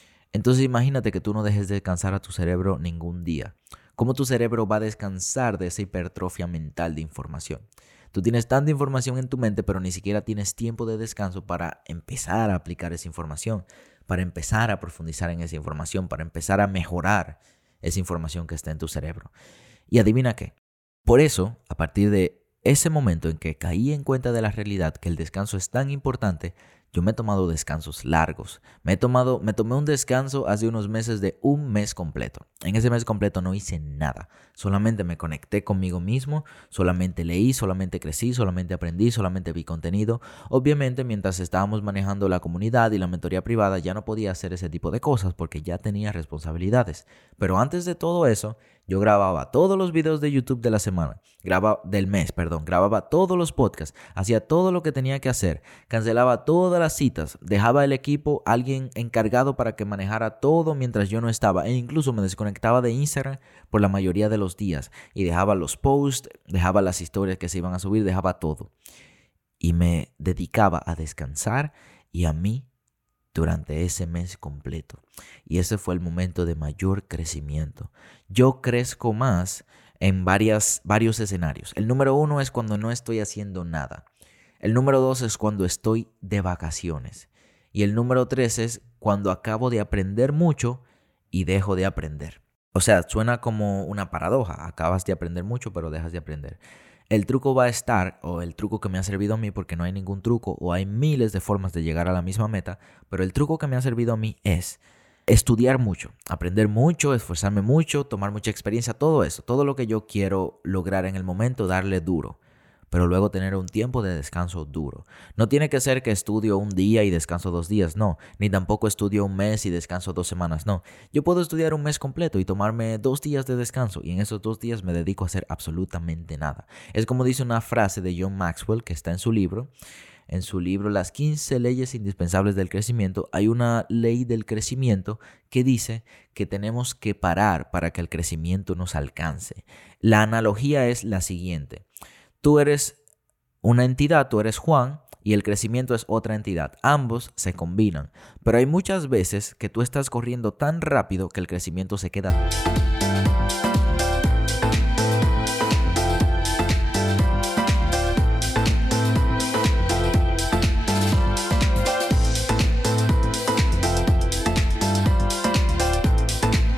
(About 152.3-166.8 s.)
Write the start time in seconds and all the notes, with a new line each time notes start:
Already playing: F1 F3 C4 E4 F4 A4 B4 E5 G5
152.51 closed hi-hat, open hi-hat, tambourine
152.65 F1 F3 F4 A4 E5 A5, closed hi-hat, tambourine, high conga
152.76 kick, snare, closed hi-hat, tambourine
153.01 G2 G3 F4 A4 E5 A5, closed hi-hat, open hi-hat, tambourine
153.14 snare, tambourine
153.25 G3 F4 C5 D5 B5, kick, closed hi-hat, tambourine
153.39 G1
153.43 C5
153.49 closed hi-hat, open hi-hat, tambourine
153.64 G3 F4 C5 D5 B5, closed hi-hat, tambourine, high conga
153.74 kick, snare, closed hi-hat, tambourine
153.89 D1
153.99 F4 C5 D5 G5, snare, closed hi-hat, open hi-hat, tambourine
154.12 tambourine
154.24 A1 A2 C4 A4 B4 G5, kick, closed hi-hat, tambourine
154.38 B4
154.48 snare, closed hi-hat, open hi-hat, tambourine
154.62 A1 A2 C4 A4 B4 A5, tambourine, high conga
154.73 kick, snare, clap, closed hi-hat, tambourine, high conga
154.98 A2 C4 A4 B4 A5, closed hi-hat, open hi-hat, tambourine
155.11 closed hi-hat, tambourine
155.22 A2 C4 A4 B4 B5, kick, closed hi-hat, tambourine
155.36 A1
155.47 open hi-hat, tambourine
155.60 A2 C4 A4 B4 B5, tambourine
155.71 kick, snare, clap, closed hi-hat
155.85 F1
155.96 F3 E4 F4 A4 E5 G5, closed hi-hat, open hi-hat, tambourine
156.07 A4, tambourine
156.20 F1 F3 F4 A4 E5 G5, kick, closed hi-hat
156.45 closed hi-hat, open hi-hat, tambourine
156.59 F1 F3 F4 A4 E5 A5, closed hi-hat, tambourine, high conga
156.70 kick, snare, clap, closed hi-hat, tambourine
156.94 G2 G3 F4 A4 E5 A5, closed hi-hat, open hi-hat, tambourine
157.08 snare, tambourine
157.19 G3 F4 C5 D5 B5, kick, closed hi-hat, tambourine
157.33 G1 C5
157.43 closed hi-hat, open hi-hat, tambourine
157.57 G3 F4 C5 D5 B5, closed hi-hat, tambourine, high conga
157.68 kick, snare, clap, closed hi-hat, tambourine
157.82 D1
157.92 F4 C5 D5 G5, snare, closed hi-hat, open hi-hat, tambourine
158.06 tambourine
158.17 A1 A2 C4 A4 B4 G5, kick, closed hi-hat, tambourine
158.42 snare, closed hi-hat, open hi-hat, tambourine
158.56 A1 A2 C4 A4 B4 A5, tambourine, high conga
158.66 kick, snare, clap, closed hi-hat, tambourine, high conga
158.82 B4
158.91 A2 C4 A4 B4 A5, closed hi-hat, open hi-hat, tambourine
159.04 closed hi-hat, tambourine
159.15 A2 C4 A4 B4 B5, kick, closed hi-hat, tambourine
159.30 A1
159.40 open hi-hat, tambourine
159.53 A2 C4 A4 B4 B5, tambourine
159.64 kick, snare, clap
159.79 F1
159.89 F3 E4 F4 A4 E5 G5, closed hi-hat, open hi-hat, tambourine
160.03 tambourine
160.14 F1 F3 F4 A4 E5 G5, kick, closed hi-hat, tambourine
160.39 closed hi-hat, open hi-hat, tambourine
160.46 A4
160.52 F1 F3 F4 A4 E5 A5, closed hi-hat, tambourine, high conga
160.63 kick, snare, clap, closed hi-hat, tambourine, high conga
160.87 G2 G3 F4 A4 E5 A5, snare, closed hi-hat, open hi-hat, tambourine
160.95 snare, closed hi-hat
161.01 snare, closed hi-hat, tambourine
161.06 snare, closed hi-hat
161.12 G3 F4 C5 D5 B5, kick, closed hi-hat, tambourine
161.26 G1
161.37 closed hi-hat, open hi-hat, tambourine
161.51 G3 F4 C5 D5 B5, kick, snare, closed hi-hat, tambourine, high conga
161.57 C5
161.61 kick, clap, tambourine
161.75 G1, closed hi-hat
161.85 F4 C5 D5 G5, snare, closed hi-hat, open hi-hat, tambourine
162.00 snare, closed hi-hat, tambourine
162.11 A1 A2 C4 A4 B4 G5, kick, closed hi-hat, crash
162.25 closed hi-hat
162.32 B4, snare, closed hi-hat, open hi-hat, tambourine
162.49 A1 A2 C4 A4 B4 A5, closed hi-hat, tambourine, high conga
162.60 kick, snare, clap, closed hi-hat, tambourine, high conga
162.85 A2 C4 A4 B4 A5, closed hi-hat, open hi-hat, tambourine
162.98 closed hi-hat, tambourine
163.09 A2 C4 A4 B4 B5, kick, closed hi-hat, tambourine
163.23 A1, closed hi-hat
163.34 open hi-hat, tambourine
163.47 A2 C4 A4 B4 B5, closed hi-hat, tambourine
163.58 kick, snare, clap, closed hi-hat
163.72 F1, closed hi-hat
163.83 F3 E4 F4 A4 E5 G5, closed hi-hat, open hi-hat, tambourine
163.97 closed hi-hat, tambourine
164.07 F1 F3 F4 A4 E5 G5, kick, closed hi-hat, tambourine
164.21 closed hi-hat
164.32 closed hi-hat, open hi-hat, tambourine
164.39 A4
164.46 F1 F3 F4 A4 E5 A5, closed hi-hat, tambourine, high conga
164.56 kick, snare, clap, closed hi-hat, tambourine
164.70 closed hi-hat
164.81 G2 G3 F4 A4 E5 A5, closed hi-hat, open hi-hat, tambourine
164.95 snare, closed hi-hat, tambourine
165.06 G3 F4 C5 D5 B5, kick, closed hi-hat, tambourine
165.20 G1, closed hi-hat
165.30 C5, closed hi-hat, open hi-hat, tambourine
165.44 G3 F4 C5 D5 B5, closed hi-hat, tambourine, high conga
165.55 kick, snare, clap, closed hi-hat, tambourine
165.69 D1, closed hi-hat
165.80 F4 C5 D5 G5, snare, closed hi-hat, open hi-hat, tambourine
165.93 closed hi-hat, tambourine
166.04 A1 A2 C4 A4 B4 G5, kick, closed hi-hat, tambourine
166.18 closed hi-hat
166.26 B4, snare, closed hi-hat, open hi-hat, tambourine
166.42 A1 A2 C4 A4 B4 A5, closed hi-hat, tambourine, high conga
166.53 kick, snare, clap, closed hi-hat, tambourine, high conga